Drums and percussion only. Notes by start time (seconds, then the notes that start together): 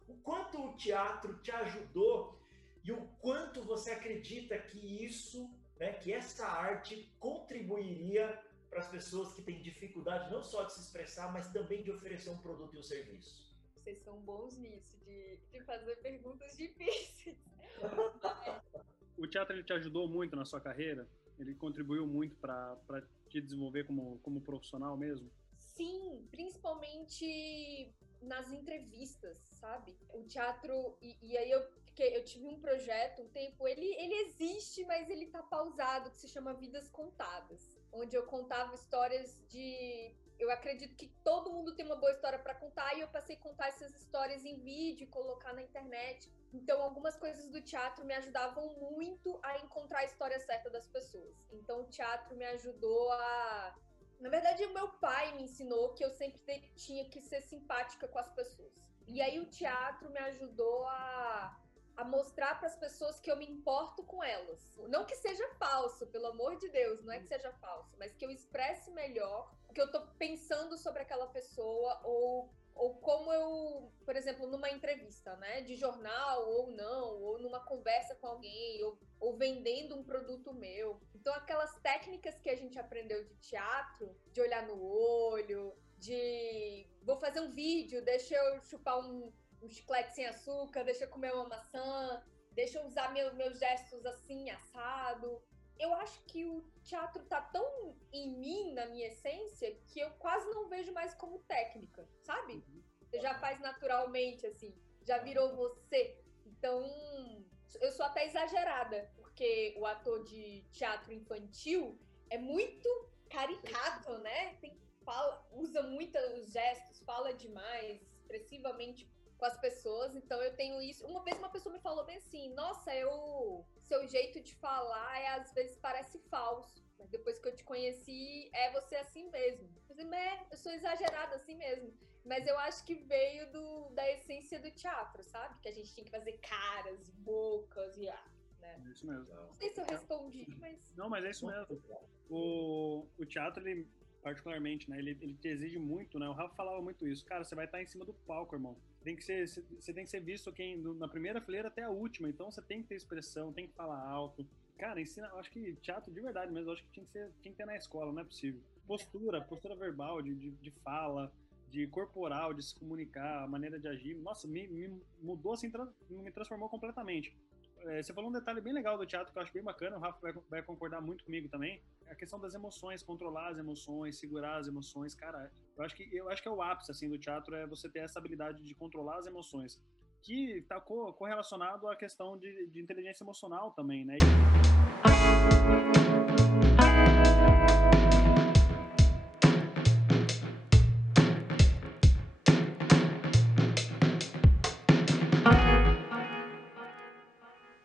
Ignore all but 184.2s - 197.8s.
184.20 snare, closed hi-hat, darbuka tek
184.64 closed hi-hat
185.07 kick, open hi-hat
185.51 kick, closed hi-hat
185.94 snare, closed hi-hat, darbuka tek
186.38 closed hi-hat, darbuka dum
186.62 snare
186.81 closed hi-hat
187.06 snare
187.25 closed hi-hat
187.48 kick
187.68 closed hi-hat, darbuka tek
187.93 snare
188.12 snare, closed hi-hat
188.36 snare
188.55 kick, closed hi-hat
188.99 kick, closed hi-hat
189.42 snare, closed hi-hat, darbuka tek
189.85 closed hi-hat, darbuka dum
190.10 snare
190.29 closed hi-hat
190.72 kick, closed hi-hat, darbuka dum
191.16 snare, closed hi-hat, darbuka tek
191.59 kick, closed hi-hat
192.03 kick, closed hi-hat
192.46 snare, closed hi-hat
192.90 snare, closed hi-hat, darbuka tek
193.33 closed hi-hat, darbuka dum
193.58 snare
193.77 closed hi-hat
194.02 snare
194.21 closed hi-hat
194.44 kick
194.64 closed hi-hat, darbuka tek
194.89 snare
195.08 snare, closed hi-hat
195.32 snare
195.51 kick, snare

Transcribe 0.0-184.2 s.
O quanto o teatro te ajudou e o quanto você acredita que isso, né, que essa arte contribuiria para as pessoas que têm dificuldade não só de se expressar, mas também de oferecer um produto e um serviço? Vocês são bons nisso, de, de fazer perguntas difíceis. o teatro ele te ajudou muito na sua carreira? Ele contribuiu muito para te desenvolver como, como profissional mesmo? Sim, principalmente nas entrevistas, sabe? O teatro, e, e, aí eu, eu tive um projeto um tempo, ele, ele existe, mas ele tá pausado, que se chama Vidas Contadas, onde eu contava histórias de. Eu acredito que todo mundo tem uma boa história para contar, e eu passei a contar essas histórias em vídeo e colocar na internet. Então, algumas coisas do teatro me ajudavam muito a encontrar a história certa das pessoas. Então, o teatro me ajudou a na verdade, o meu pai me ensinou que eu sempre tinha que ser simpática com as pessoas. E aí o teatro me ajudou a, a mostrar para as pessoas que eu me importo com elas. Não que seja falso, pelo amor de Deus, não é que seja falso, mas que eu expresse melhor o que eu estou pensando sobre aquela pessoa ou ou como eu, por exemplo, numa entrevista, né, de jornal ou não, ou numa conversa com alguém, ou, ou vendendo um produto meu. Então, aquelas técnicas que a gente aprendeu de teatro, de olhar no olho, de vou fazer um vídeo, deixa eu chupar um, um chiclete sem açúcar, deixa eu comer uma maçã, deixa eu usar meu, meus gestos assim, assado. Eu acho que o teatro tá tão em mim, na minha essência, que eu quase não vejo mais como técnica, sabe? Você já faz naturalmente, assim, já virou você. Então, eu sou até exagerada, porque o ator de teatro infantil é muito caricato, né? Tem, fala, usa muitos gestos, fala demais, expressivamente com as pessoas, então eu tenho isso. Uma vez uma pessoa me falou bem assim: "Nossa, eu seu jeito de falar é às vezes parece falso, mas depois que eu te conheci, é você assim mesmo". Eu falei, é, eu sou exagerada assim mesmo, mas eu acho que veio do, da essência do teatro, sabe? Que a gente tinha que fazer caras bocas e ah, né? É isso mesmo. Não sei se eu respondi, mas Não, mas é isso mesmo. O, o teatro ele particularmente, né? Ele, ele te exige muito, né? O Rafa falava muito isso. Cara, você vai estar em cima do palco, irmão tem que ser, você tem que ser visto quem na primeira fileira até a última, então você tem que ter expressão, tem que falar alto. Cara, ensina, acho que teatro de verdade mesmo, acho que tinha que, ser, tinha que ter na escola, não é possível. Postura, postura verbal, de, de, de fala, de corporal, de se comunicar, a maneira de agir, nossa, me, me mudou assim, me transformou completamente. É, você falou um detalhe bem legal do teatro que eu acho bem bacana, o Rafa vai, vai, concordar muito comigo também. A questão das emoções, controlar as emoções, segurar as emoções, cara. Eu acho que eu acho que é o ápice assim do teatro é você ter essa habilidade de controlar as emoções, que está co correlacionado à questão de, de inteligência emocional também, né?